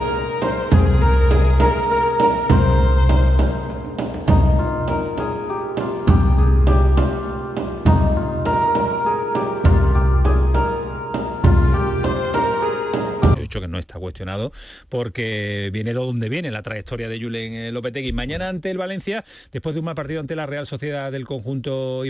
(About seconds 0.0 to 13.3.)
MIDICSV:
0, 0, Header, 1, 6, 480
1, 0, Start_track
1, 0, Tempo, 596421
1, 574, Time_signature, 6, 3, 24, 8
1, 10743, End_track
2, 0, Start_track
2, 0, Title_t, "Kamancheh"
2, 0, Program_c, 0, 110
2, 0, Note_on_c, 0, 70, 85
2, 334, Note_on_c, 0, 72, 77
2, 346, Note_off_c, 0, 70, 0
2, 567, Note_off_c, 0, 72, 0
2, 572, Note_on_c, 0, 68, 75
2, 638, Note_on_c, 0, 67, 65
2, 650, Note_off_c, 0, 68, 0
2, 685, Note_on_c, 0, 68, 76
2, 697, Note_off_c, 0, 67, 0
2, 818, Note_on_c, 0, 70, 82
2, 830, Note_off_c, 0, 68, 0
2, 1052, Note_on_c, 0, 68, 71
2, 1064, Note_off_c, 0, 70, 0
2, 1281, Note_off_c, 0, 68, 0
2, 1285, Note_on_c, 0, 70, 83
2, 1511, Note_off_c, 0, 70, 0
2, 1528, Note_on_c, 0, 70, 73
2, 1752, Note_off_c, 0, 70, 0
2, 1776, Note_on_c, 0, 70, 69
2, 2016, Note_on_c, 0, 72, 72
2, 2028, Note_off_c, 0, 70, 0
2, 2970, Note_off_c, 0, 72, 0
2, 9212, Note_on_c, 0, 65, 63
2, 9441, Note_on_c, 0, 67, 69
2, 9453, Note_off_c, 0, 65, 0
2, 9686, Note_on_c, 0, 72, 77
2, 9698, Note_off_c, 0, 67, 0
2, 9935, Note_on_c, 0, 70, 80
2, 9947, Note_off_c, 0, 72, 0
2, 10172, Note_on_c, 0, 68, 68
2, 10184, Note_off_c, 0, 70, 0
2, 10413, Note_off_c, 0, 68, 0
2, 10659, Note_on_c, 0, 67, 65
2, 10743, Note_off_c, 0, 67, 0
2, 10743, End_track
3, 0, Start_track
3, 0, Title_t, "Santur"
3, 0, Program_c, 1, 15
3, 0, Note_on_c, 1, 68, 84
3, 0, Note_on_c, 1, 70, 94
3, 0, Note_on_c, 1, 72, 85
3, 345, Note_off_c, 1, 72, 0
3, 348, Note_on_c, 1, 72, 86
3, 590, Note_off_c, 1, 68, 0
3, 594, Note_on_c, 1, 68, 94
3, 813, Note_off_c, 1, 70, 0
3, 816, Note_on_c, 1, 70, 82
3, 1058, Note_off_c, 1, 68, 0
3, 1061, Note_on_c, 1, 68, 87
3, 1292, Note_off_c, 1, 70, 0
3, 1295, Note_on_c, 1, 70, 97
3, 1536, Note_off_c, 1, 70, 0
3, 1539, Note_on_c, 1, 70, 88
3, 1787, Note_off_c, 1, 70, 0
3, 1790, Note_on_c, 1, 70, 82
3, 2020, Note_off_c, 1, 72, 0
3, 2023, Note_on_c, 1, 72, 88
3, 3455, Note_on_c, 1, 63, 78
3, 3505, Note_off_c, 1, 68, 0
3, 3693, Note_on_c, 1, 65, 71
3, 3934, Note_off_c, 1, 70, 0
3, 3937, Note_on_c, 1, 70, 75
3, 4147, Note_off_c, 1, 72, 0
3, 4182, Note_on_c, 1, 68, 82
3, 4424, Note_on_c, 1, 67, 71
3, 4472, Note_off_c, 1, 68, 0
3, 4665, Note_off_c, 1, 65, 0
3, 4668, Note_on_c, 1, 65, 68
3, 4904, Note_off_c, 1, 67, 0
3, 4907, Note_on_c, 1, 67, 88
3, 5137, Note_on_c, 1, 68, 71
3, 5185, Note_off_c, 1, 67, 0
3, 5376, Note_on_c, 1, 67, 84
3, 5425, Note_off_c, 1, 68, 0
3, 5607, Note_off_c, 1, 65, 0
3, 5610, Note_on_c, 1, 65, 77
3, 6217, Note_off_c, 1, 70, 0
3, 6333, Note_off_c, 1, 63, 0
3, 6336, Note_on_c, 1, 63, 84
3, 6569, Note_off_c, 1, 65, 0
3, 6573, Note_on_c, 1, 65, 69
3, 6808, Note_on_c, 1, 70, 93
3, 6864, Note_off_c, 1, 70, 0
3, 6867, Note_on_c, 1, 70, 64
3, 6931, Note_off_c, 1, 70, 0
3, 6934, Note_on_c, 1, 70, 73
3, 6976, Note_off_c, 1, 70, 0
3, 6979, Note_on_c, 1, 70, 59
3, 7045, Note_off_c, 1, 70, 0
3, 7048, Note_on_c, 1, 70, 76
3, 7113, Note_off_c, 1, 70, 0
3, 7116, Note_on_c, 1, 70, 71
3, 7170, Note_off_c, 1, 70, 0
3, 7174, Note_on_c, 1, 70, 72
3, 7292, Note_on_c, 1, 68, 81
3, 7340, Note_off_c, 1, 67, 0
3, 7533, Note_on_c, 1, 67, 74
3, 7582, Note_off_c, 1, 68, 0
3, 7769, Note_off_c, 1, 65, 0
3, 7772, Note_on_c, 1, 65, 89
3, 8005, Note_off_c, 1, 67, 0
3, 8008, Note_on_c, 1, 67, 74
3, 8251, Note_on_c, 1, 68, 83
3, 8299, Note_off_c, 1, 67, 0
3, 8484, Note_off_c, 1, 70, 0
3, 8488, Note_on_c, 1, 70, 86
3, 9200, Note_off_c, 1, 65, 0
3, 9204, Note_on_c, 1, 65, 89
3, 9242, Note_off_c, 1, 63, 0
3, 9447, Note_on_c, 1, 67, 80
3, 9496, Note_off_c, 1, 68, 0
3, 9691, Note_on_c, 1, 72, 90
3, 9932, Note_off_c, 1, 70, 0
3, 9935, Note_on_c, 1, 70, 95
3, 10157, Note_on_c, 1, 68, 77
3, 10205, Note_off_c, 1, 67, 0
3, 10639, Note_on_c, 1, 67, 80
3, 10687, Note_off_c, 1, 68, 0
3, 10743, Note_off_c, 1, 65, 0
3, 10743, Note_off_c, 1, 67, 0
3, 10743, Note_off_c, 1, 70, 0
3, 10743, Note_off_c, 1, 72, 0
3, 10743, End_track
4, 0, Start_track
4, 0, Title_t, "Upright bass"
4, 0, Program_c, 2, 32
4, 579, Note_on_c, 2, 36, 97
4, 1309, Note_off_c, 2, 36, 0
4, 2011, Note_on_c, 2, 36, 96
4, 2743, Note_off_c, 2, 36, 0
4, 3444, Note_on_c, 2, 36, 91
4, 3629, Note_off_c, 2, 36, 0
4, 4887, Note_on_c, 2, 36, 100
4, 5621, Note_off_c, 2, 36, 0
4, 6320, Note_on_c, 2, 36, 100
4, 6506, Note_off_c, 2, 36, 0
4, 7758, Note_on_c, 2, 36, 97
4, 8497, Note_off_c, 2, 36, 0
4, 9205, Note_on_c, 2, 36, 94
4, 9391, Note_off_c, 2, 36, 0
4, 10649, Note_on_c, 2, 36, 95
4, 10743, Note_off_c, 2, 36, 0
4, 10743, End_track
5, 0, Start_track
5, 0, Title_t, "Frame drum"
5, 337, Note_on_c, 9, 64, 69
5, 418, Note_off_c, 9, 64, 0
5, 576, Note_on_c, 9, 64, 96
5, 657, Note_off_c, 9, 64, 0
5, 1052, Note_on_c, 9, 64, 77
5, 1133, Note_off_c, 9, 64, 0
5, 1287, Note_on_c, 9, 64, 77
5, 1367, Note_off_c, 9, 64, 0
5, 1768, Note_on_c, 9, 64, 80
5, 1848, Note_off_c, 9, 64, 0
5, 2009, Note_on_c, 9, 64, 89
5, 2089, Note_off_c, 9, 64, 0
5, 2489, Note_on_c, 9, 64, 75
5, 2570, Note_off_c, 9, 64, 0
5, 2728, Note_on_c, 9, 64, 75
5, 2808, Note_off_c, 9, 64, 0
5, 3207, Note_on_c, 9, 64, 68
5, 3288, Note_off_c, 9, 64, 0
5, 3442, Note_on_c, 9, 64, 86
5, 3523, Note_off_c, 9, 64, 0
5, 3925, Note_on_c, 9, 64, 67
5, 4005, Note_off_c, 9, 64, 0
5, 4165, Note_on_c, 9, 64, 67
5, 4246, Note_off_c, 9, 64, 0
5, 4644, Note_on_c, 9, 64, 71
5, 4725, Note_off_c, 9, 64, 0
5, 4889, Note_on_c, 9, 64, 90
5, 4969, Note_off_c, 9, 64, 0
5, 5367, Note_on_c, 9, 64, 74
5, 5448, Note_off_c, 9, 64, 0
5, 5613, Note_on_c, 9, 64, 75
5, 5693, Note_off_c, 9, 64, 0
5, 6089, Note_on_c, 9, 64, 71
5, 6169, Note_off_c, 9, 64, 0
5, 6325, Note_on_c, 9, 64, 92
5, 6406, Note_off_c, 9, 64, 0
5, 6804, Note_on_c, 9, 64, 70
5, 6885, Note_off_c, 9, 64, 0
5, 7042, Note_on_c, 9, 64, 68
5, 7123, Note_off_c, 9, 64, 0
5, 7525, Note_on_c, 9, 64, 66
5, 7606, Note_off_c, 9, 64, 0
5, 7765, Note_on_c, 9, 64, 83
5, 7846, Note_off_c, 9, 64, 0
5, 8249, Note_on_c, 9, 64, 64
5, 8330, Note_off_c, 9, 64, 0
5, 8487, Note_on_c, 9, 64, 64
5, 8568, Note_off_c, 9, 64, 0
5, 8967, Note_on_c, 9, 64, 65
5, 9048, Note_off_c, 9, 64, 0
5, 9209, Note_on_c, 9, 64, 87
5, 9290, Note_off_c, 9, 64, 0
5, 9691, Note_on_c, 9, 64, 69
5, 9771, Note_off_c, 9, 64, 0
5, 9931, Note_on_c, 9, 64, 69
5, 10011, Note_off_c, 9, 64, 0
5, 10410, Note_on_c, 9, 64, 72
5, 10490, Note_off_c, 9, 64, 0
5, 10648, Note_on_c, 9, 64, 87
5, 10729, Note_off_c, 9, 64, 0
5, 10743, End_track
6, 0, Start_track
6, 0, Title_t, "Tombak"
6, 344, Note_on_c, 9, 63, 64
6, 424, Note_off_c, 9, 63, 0
6, 583, Note_on_c, 9, 64, 89
6, 663, Note_off_c, 9, 64, 0
6, 1059, Note_on_c, 9, 63, 65
6, 1140, Note_off_c, 9, 63, 0
6, 1175, Note_on_c, 9, 62, 30
6, 1255, Note_off_c, 9, 62, 0
6, 1293, Note_on_c, 9, 63, 62
6, 1373, Note_off_c, 9, 63, 0
6, 1777, Note_on_c, 9, 63, 66
6, 1858, Note_off_c, 9, 63, 0
6, 2015, Note_on_c, 9, 64, 73
6, 2096, Note_off_c, 9, 64, 0
6, 2140, Note_on_c, 9, 62, 25
6, 2220, Note_off_c, 9, 62, 0
6, 2256, Note_on_c, 9, 62, 27
6, 2337, Note_off_c, 9, 62, 0
6, 2494, Note_on_c, 9, 63, 62
6, 2575, Note_off_c, 9, 63, 0
6, 2619, Note_on_c, 9, 62, 26
6, 2699, Note_off_c, 9, 62, 0
6, 2736, Note_on_c, 9, 63, 63
6, 2816, Note_off_c, 9, 63, 0
6, 2977, Note_on_c, 9, 63, 55
6, 3058, Note_off_c, 9, 63, 0
6, 3094, Note_on_c, 9, 62, 62
6, 3174, Note_off_c, 9, 62, 0
6, 3213, Note_on_c, 9, 63, 71
6, 3293, Note_off_c, 9, 63, 0
6, 3333, Note_on_c, 9, 62, 85
6, 3414, Note_off_c, 9, 62, 0
6, 3452, Note_on_c, 9, 64, 73
6, 3533, Note_off_c, 9, 64, 0
6, 3575, Note_on_c, 9, 62, 22
6, 3656, Note_off_c, 9, 62, 0
6, 3932, Note_on_c, 9, 63, 56
6, 4012, Note_off_c, 9, 63, 0
6, 4048, Note_on_c, 9, 62, 25
6, 4129, Note_off_c, 9, 62, 0
6, 4171, Note_on_c, 9, 63, 63
6, 4251, Note_off_c, 9, 63, 0
6, 4415, Note_on_c, 9, 62, 23
6, 4496, Note_off_c, 9, 62, 0
6, 4651, Note_on_c, 9, 63, 61
6, 4731, Note_off_c, 9, 63, 0
6, 4891, Note_on_c, 9, 64, 86
6, 4972, Note_off_c, 9, 64, 0
6, 5015, Note_on_c, 9, 62, 25
6, 5096, Note_off_c, 9, 62, 0
6, 5371, Note_on_c, 9, 63, 63
6, 5452, Note_off_c, 9, 63, 0
6, 5494, Note_on_c, 9, 62, 25
6, 5574, Note_off_c, 9, 62, 0
6, 5615, Note_on_c, 9, 63, 63
6, 5695, Note_off_c, 9, 63, 0
6, 5854, Note_on_c, 9, 62, 24
6, 5935, Note_off_c, 9, 62, 0
6, 6092, Note_on_c, 9, 63, 65
6, 6172, Note_off_c, 9, 63, 0
6, 6328, Note_on_c, 9, 64, 75
6, 6409, Note_off_c, 9, 64, 0
6, 6808, Note_on_c, 9, 63, 65
6, 6888, Note_off_c, 9, 63, 0
6, 6926, Note_on_c, 9, 62, 24
6, 7007, Note_off_c, 9, 62, 0
6, 7042, Note_on_c, 9, 63, 62
6, 7122, Note_off_c, 9, 63, 0
6, 7282, Note_on_c, 9, 62, 23
6, 7362, Note_off_c, 9, 62, 0
6, 7525, Note_on_c, 9, 63, 65
6, 7605, Note_off_c, 9, 63, 0
6, 7761, Note_on_c, 9, 64, 84
6, 7842, Note_off_c, 9, 64, 0
6, 7888, Note_on_c, 9, 62, 23
6, 7968, Note_off_c, 9, 62, 0
6, 8246, Note_on_c, 9, 63, 63
6, 8327, Note_off_c, 9, 63, 0
6, 8366, Note_on_c, 9, 62, 25
6, 8447, Note_off_c, 9, 62, 0
6, 8485, Note_on_c, 9, 63, 61
6, 8565, Note_off_c, 9, 63, 0
6, 8725, Note_on_c, 9, 62, 23
6, 8806, Note_off_c, 9, 62, 0
6, 8966, Note_on_c, 9, 63, 59
6, 9047, Note_off_c, 9, 63, 0
6, 9204, Note_on_c, 9, 64, 83
6, 9285, Note_off_c, 9, 64, 0
6, 9332, Note_on_c, 9, 62, 25
6, 9412, Note_off_c, 9, 62, 0
6, 9690, Note_on_c, 9, 63, 57
6, 9770, Note_off_c, 9, 63, 0
6, 9814, Note_on_c, 9, 62, 25
6, 9895, Note_off_c, 9, 62, 0
6, 9929, Note_on_c, 9, 63, 54
6, 10010, Note_off_c, 9, 63, 0
6, 10175, Note_on_c, 9, 62, 26
6, 10255, Note_off_c, 9, 62, 0
6, 10413, Note_on_c, 9, 63, 52
6, 10494, Note_off_c, 9, 63, 0
6, 10654, Note_on_c, 9, 64, 77
6, 10735, Note_off_c, 9, 64, 0
6, 10743, End_track
0, 0, End_of_file